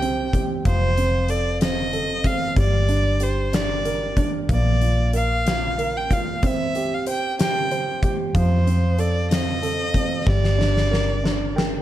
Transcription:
Already playing: fingered electric bass C2, upright piano C4 G4, violin G5
0.02 upright piano C4, closed hi-hat
0.33 upright piano G4, kick, closed hi-hat
0.65 fingered electric bass F1, upright piano F3, violin C5, kick, closed hi-hat
0.98 upright piano C4, closed hi-hat
1.28 upright piano A4, violin D5, closed hi-hat
1.61 upright piano C4, violin D#5, snare, closed hi-hat
1.93 upright piano A4, closed hi-hat
2.24 upright piano C4, violin F5, kick, closed hi-hat
2.56 fingered electric bass G1, upright piano G3, violin D5, kick, closed hi-hat
2.88 upright piano D4, closed hi-hat
3.20 upright piano G4, violin C5, closed hi-hat
3.53 upright piano D4, violin D5, snare, closed hi-hat
3.85 upright piano A#4, closed hi-hat
4.17 upright piano D4, kick, closed hi-hat
4.49 fingered electric bass A#1, upright piano A#3, violin D5, kick, closed hi-hat
4.81 upright piano F4, closed hi-hat
5.13 upright piano A#4, violin F5, closed hi-hat
5.46 upright piano F4, snare, closed hi-hat
5.78 upright piano A#4, closed hi-hat
5.97 violin G5
6.10 upright piano F4, violin F5, kick, closed hi-hat
6.43 fingered electric bass C2, upright piano C4, violin E5, kick, closed hi-hat
6.75 upright piano G4, closed hi-hat
6.94 violin F5
7.06 upright piano C5, violin G5, closed hi-hat
7.39 upright piano G4, violin G5, snare, closed hi-hat
7.71 upright piano C5, closed hi-hat
8.03 upright piano G4, kick, closed hi-hat
8.35 fingered electric bass F2, upright piano F3, violin C5, kick, closed hi-hat
8.66 upright piano C4, closed hi-hat
8.98 upright piano A4, violin D5, closed hi-hat
9.30 upright piano C4, violin D#5, snare, closed hi-hat
9.63 upright piano A4, closed hi-hat
9.94 upright piano C4, kick, closed hi-hat
10.27 fingered electric bass G1, upright piano G3, violin D5, kick, snare
10.44 snare
10.58 upright piano D4, snare
10.77 snare
10.91 upright piano A#4, snare
11.24 upright piano D4, snare
11.56 upright piano A#4 G5, snare

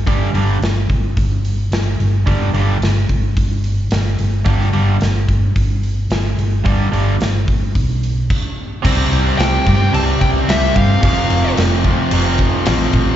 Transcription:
0.06 fingered electric bass G1, overdriven electric guitar G2 D3 G3, kick, open hi-hat
0.33 fingered electric bass G1, overdriven electric guitar G2 D3 G3, open hi-hat
0.61 fingered electric bass G1, snare, open hi-hat
0.89 fingered electric bass G1, kick, open hi-hat
1.17 fingered electric bass G1, kick, open hi-hat
1.45 open hi-hat
1.71 fingered electric bass G1, snare, open hi-hat
2.00 fingered electric bass G1, open hi-hat
2.27 fingered electric bass G1, overdriven electric guitar G2 D3 G3, kick, open hi-hat
2.54 fingered electric bass G1, overdriven electric guitar G2 D3 G3, open hi-hat
2.80 fingered electric bass G1, snare, open hi-hat
3.09 fingered electric bass G1, kick, open hi-hat
3.37 fingered electric bass G1, kick, open hi-hat
3.64 open hi-hat
3.91 fingered electric bass G1, snare, open hi-hat
4.19 fingered electric bass G1, open hi-hat
4.46 fingered electric bass G1, overdriven electric guitar G2 D3 G3, kick, open hi-hat
4.61 snare
4.73 fingered electric bass G1, overdriven electric guitar G2 D3 G3, open hi-hat
5.01 fingered electric bass G1, snare, open hi-hat
5.29 fingered electric bass G1, kick, open hi-hat
5.56 fingered electric bass G1, kick, open hi-hat
5.83 open hi-hat
6.10 fingered electric bass G1, snare, open hi-hat
6.38 fingered electric bass G1, open hi-hat
6.65 fingered electric bass G1, overdriven electric guitar G2 D3 G3, kick, open hi-hat
6.92 fingered electric bass G1, overdriven electric guitar G2 D3 G3, open hi-hat
7.20 fingered electric bass G1, snare, open hi-hat
7.48 fingered electric bass G1, kick, open hi-hat
7.75 fingered electric bass B1, kick, open hi-hat
8.03 open hi-hat
8.30 kick, crash
8.84 fingered electric bass C2, overdriven electric guitar C3 G3 C4, tonewheel organ C4 G4 D5, kick, crash
9.12 fingered electric bass C2, crash
9.38 fingered electric bass C2, lead electric guitar G5, snare, crash
9.66 fingered electric bass G2, overdriven electric guitar C3 G3 C4, kick, snare, crash
9.93 fingered electric bass C2, overdriven electric guitar C3 G3 C4, lead electric guitar A5, crash
10.21 fingered electric bass C2, lead electric guitar G5, kick, crash
10.47 fingered electric bass C2, overdriven electric guitar C3 G3 C4, lead electric guitar E5, snare, crash
10.76 fingered electric bass G2, lead electric guitar F5, kick, crash
11.02 fingered electric bass F1, overdriven electric guitar F2 C3 F3, tonewheel organ F3, kick, crash
11.30 fingered electric bass F1, crash
11.57 fingered electric bass F1, snare, crash
11.84 overdriven electric guitar F2 C3 F3, kick, crash
12.11 fingered electric bass F1, overdriven electric guitar F2 C3 F3, crash
12.38 kick, crash
12.65 fingered electric bass A1, overdriven electric guitar F2 C3 F3, snare, crash
12.93 fingered electric bass A1, kick, crash

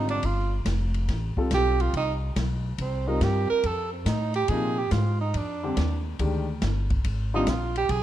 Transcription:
Already playing: upright bass G#1, grand piano D3 G3 C4 F4
0.09 tenor saxophone D4, ride
0.23 upright bass G1, tenor saxophone F4, kick, ride
0.65 upright bass F1, kick, snare, hi-hat pedal, ride
0.94 ride
1.08 upright bass A1, kick, snare, ride
1.37 grand piano G3 C4 F4 A4, muted upright bass stroke, kick
1.51 upright bass B1, tenor saxophone G4, kick, snare, hi-hat pedal, ride
1.80 tenor saxophone F4, ride
1.93 upright bass C2, tenor saxophone D#4, kick, ride
2.36 upright bass B1, kick, snare, hi-hat pedal, ride
2.78 upright bass C2, tenor saxophone C4, kick, ride
3.07 grand piano G3 C4 F4 A#4, tenor saxophone D#4
3.21 upright bass G2, tenor saxophone G4, kick, snare, hi-hat pedal, ride
3.50 tenor saxophone A#4, muted upright bass stroke
3.63 upright bass F2, tenor saxophone A4, kick, ride
3.93 tenor saxophone C4
4.06 upright bass A2, tenor saxophone D#4, kick, snare, hi-hat pedal, ride
4.34 tenor saxophone G4, ride
4.48 upright bass A#2, grand piano C3 F3 A#3 D#4, tenor saxophone G#4, kick, ride
4.79 tenor saxophone G4
4.91 upright bass G#2, tenor saxophone F4, kick, snare, hi-hat pedal, ride
5.21 tenor saxophone D#4
5.34 upright bass F2, tenor saxophone D4, kick, ride
5.63 grand piano D3 G3 C4 G4
5.77 upright bass D#2, kick, snare, hi-hat pedal, ride
6.19 upright bass D2, grand piano D#3 G#3 D4 G4, kick, ride
6.62 upright bass G1, kick, snare, hi-hat pedal, ride
6.90 kick, ride
7.04 upright bass G#1, kick, ride
7.34 grand piano D3 G3 C4 F4, tenor saxophone D#4
7.47 upright bass A#1, tenor saxophone F4, kick, snare, hi-hat pedal, ride
7.76 tenor saxophone G4, ride
7.89 upright bass B1, tenor saxophone G#4, kick, ride

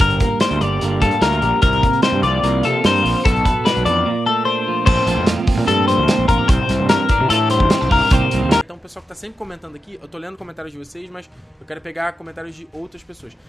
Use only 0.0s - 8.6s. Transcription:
0.00 fingered electric bass G1, clean electric guitar G2 A#4, kick
0.10 closed hi-hat
0.20 clean electric guitar A#3, kick, closed hi-hat
0.40 clean electric guitar D4 C5, snare, closed hi-hat
0.51 fingered electric bass D2, closed hi-hat
0.61 fingered electric bass G1, clean electric guitar G3 D5, closed hi-hat
0.81 fingered electric bass G1, clean electric guitar A#3, closed hi-hat
1.01 fingered electric bass G2, clean electric guitar F4 A4, kick, closed hi-hat
1.11 closed hi-hat
1.21 fingered electric bass D2, clean electric guitar A#3 A#4, snare, closed hi-hat
1.32 closed hi-hat
1.41 fingered electric bass A#1, clean electric guitar G3, closed hi-hat
1.62 fingered electric bass C2, clean electric guitar C3 A#4, kick, closed hi-hat
1.73 closed hi-hat
1.82 clean electric guitar A#3, kick, closed hi-hat
1.93 closed hi-hat
2.02 clean electric guitar C4 C5, snare, closed hi-hat
2.12 fingered electric bass G2
2.23 fingered electric bass C2, clean electric guitar F3 D5, closed hi-hat
2.43 fingered electric bass C2, clean electric guitar A#3, closed hi-hat
2.63 fingered electric bass C3, clean electric guitar F4 A4, closed hi-hat
2.84 fingered electric bass G2, clean electric guitar A#3 C5, snare, closed hi-hat
2.96 closed hi-hat
3.04 fingered electric bass A#1, clean electric guitar F3, open hi-hat
3.24 fingered electric bass B1, clean electric guitar B2 A4, kick, closed hi-hat
3.36 closed hi-hat
3.45 clean electric guitar B3, kick, closed hi-hat
3.65 clean electric guitar D4 B4, snare, closed hi-hat
3.76 fingered electric bass B1, closed hi-hat
3.85 fingered electric bass F2, clean electric guitar E3 D5, closed hi-hat
4.05 clean electric guitar A#2
4.26 clean electric guitar A3 A4
4.45 clean electric guitar D4 C5
4.68 clean electric guitar F3
4.86 fingered electric bass A#1, clean electric guitar A#2 F3 A3 C4 A4 C5, kick, crash
5.07 fingered electric bass A#1, clean electric guitar A3, closed hi-hat
5.17 fingered electric bass F2
5.27 clean electric guitar F3, snare, closed hi-hat
5.47 clean electric guitar C4, kick, open hi-hat
5.58 fingered electric bass A#2
5.67 fingered electric bass G2, clean electric guitar A4, closed hi-hat
5.88 clean electric guitar F2 C5, closed hi-hat
5.98 fingered electric bass D2
6.08 clean electric guitar C4, snare, closed hi-hat
6.18 fingered electric bass A#1
6.28 fingered electric bass A#1, clean electric guitar F4 A#4, kick, closed hi-hat
6.38 clean electric guitar G4
6.48 fingered electric bass C2, clean electric guitar C3 C5, kick, closed hi-hat
6.69 fingered electric bass C2, snare, closed hi-hat
6.80 fingered electric bass G2
6.89 clean electric guitar E3 A#4, snare, closed hi-hat
7.09 clean electric guitar D4, kick, closed hi-hat
7.21 fingered electric bass C3
7.30 fingered electric bass A2, clean electric guitar F4 A4, closed hi-hat
7.39 clean electric guitar G4
7.50 clean electric guitar G2 C5, closed hi-hat
7.60 fingered electric bass E2, kick
7.70 clean electric guitar C4, snare, closed hi-hat
7.81 fingered electric bass C2, clean electric guitar D4, snare
7.90 fingered electric bass C2, clean electric guitar F4 A#4, kick, open hi-hat
8.01 clean electric guitar G4
8.10 fingered electric bass C2, clean electric guitar C3 D#3 A#3 G4 C5, kick, closed hi-hat
8.15 clean electric guitar C4
8.31 fingered electric bass C2, clean electric guitar A#3, closed hi-hat
8.43 fingered electric bass D#2
8.51 clean electric guitar D#3 A#4, snare, closed hi-hat

